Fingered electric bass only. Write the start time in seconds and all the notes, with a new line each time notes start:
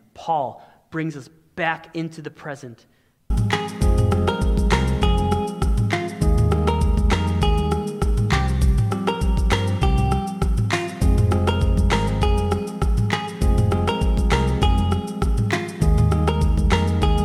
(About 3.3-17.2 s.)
3.82 F1
4.72 C2
5.02 F1
6.22 D#2
7.12 F2
7.42 D#2
8.32 C2
9.52 G2
9.82 C2
11.02 F1
11.92 G#1
12.22 F1
13.42 F1
14.32 C2
14.62 F1
15.82 D#2
16.72 F2
17.02 D#2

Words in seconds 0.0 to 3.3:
Paul brings us back into the present.